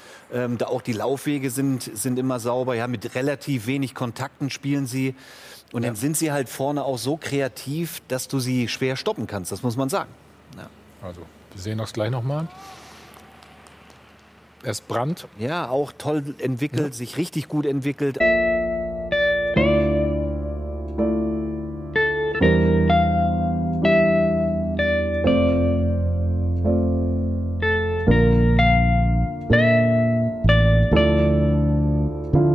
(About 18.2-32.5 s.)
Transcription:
Already playing: A#1 A#2 A#3 F4 A4 A#4 D5 E5
19.12 D5
19.56 D2 D3 A3 E4 F4 D5
20.98 A3 E4 F4 D5
21.96 A4
22.35 A4
22.40 E2 E3 G3 D4 G4 A#4 C5
22.90 F5
23.82 G3 D4 E4 G4 E5
24.79 D5
25.24 F1 F2 A3 C4 F4 C5 D5
26.64 A3 C4 F4 D5
27.62 A4
28.07 A#1 D3 A#3 D4 F4 A#4
28.11 A#4
28.59 F5
29.50 A#2 D4 F4 A4 A#4 E5
30.44 A1
30.49 D5
30.91 D2 D3 F3 D4 E4 A4
30.96 D5
32.33 D3 F3 D4 E4 F4

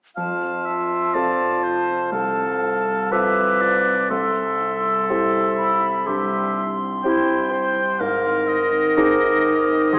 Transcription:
0.16 F2 F4 F5 A5
0.41 C4
0.65 F4 E5
0.91 C4
1.14 C3 C4 F4 A4 D5 A5
1.40 C4
1.63 F4 C5
1.89 C4
2.12 C2 C3 A4 F5
2.38 C4
2.62 F4
2.87 C4
3.11 C3 C4 F4 A4 B4 E5 D6
3.36 C4
3.61 F4 D5
3.86 C4
4.10 C2 C3 A4 E5 C6
4.35 C4
4.60 E4
4.84 C4
5.09 G3 C4 E4 G4 C6
5.34 C4
5.57 E4 B5
5.82 C4
6.06 G2 G3 G4 C6
6.32 C4
6.56 E4
6.80 C4
7.03 G3 C4 E4 G4 G5
7.27 C4
7.52 E4 C5
7.76 C4
7.99 G#2 A#4 F5
8.24 C4
8.48 D#4 D#5
8.72 C4
8.96 D#3 C4 D#4 G#4 D6
9.20 C4
9.45 D#4
9.68 C4
9.93 D#2 D#3 G#4 C6

